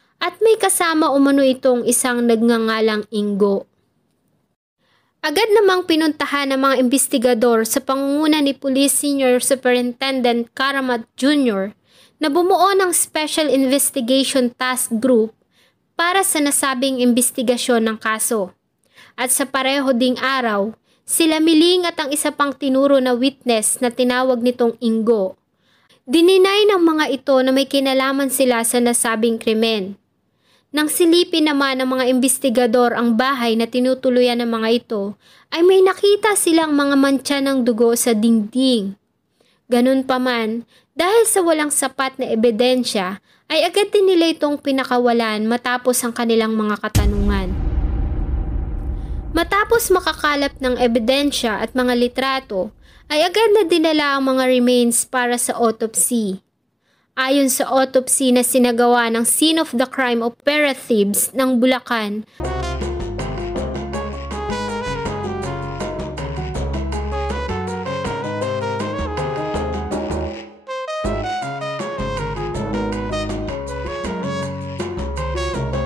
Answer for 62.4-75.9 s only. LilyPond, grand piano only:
\new Staff \with { instrumentName = "Grand piano" } { \time 4/4 \key des \lydian \tempo 4 = 160 <c c' c''>4 <f f'>4 <c c' c''>8 <f f' f''>8 <c c' c''>8 <f f' f''>8 | <aes aes' aes''>8 <des' des'' des'''>4 <aes aes' aes''>4 <des des' des''>4 <ges ges' ges''>8 | <des des' des''>4 <ges ees' ees''>4 <des des' des''>8 <ges ges' ges''>8 <des des' des''>8 <fes fes' fes''>8 | <aes aes' aes''>8 <des' des'' des'''>4 <ges ges' ges''>4 <des des' des''>4 <ees ees' ees''>8 |
<c c' c''>4 <ees ees' ees''>4 <c c' c''>8 <ees ees' ees''>8 <c c' c''>8 <ges ges' ges''>8 | <des' ees' ges'>8 <des' ees' ges'>8 r2 <ees' ges' aes'>8 r8 | \key des \major <des des' des''>4 <f f' aes'>8 <des des' des''>4 <f f' aes'>8 <des des' des''>8 <ces ces' ces''>8~ | <ces ces' ces''>8 <ees ees' ges'>8 <ees ees' ges'>8 <des des' des''>4 <f f' aes'>4 <des des' des''>8 |
<des des' des''>4 <f f' ges'>8 <des des' des''>4 <f f' ges'>8 <des des' des''>8 <c c' c''>8 | }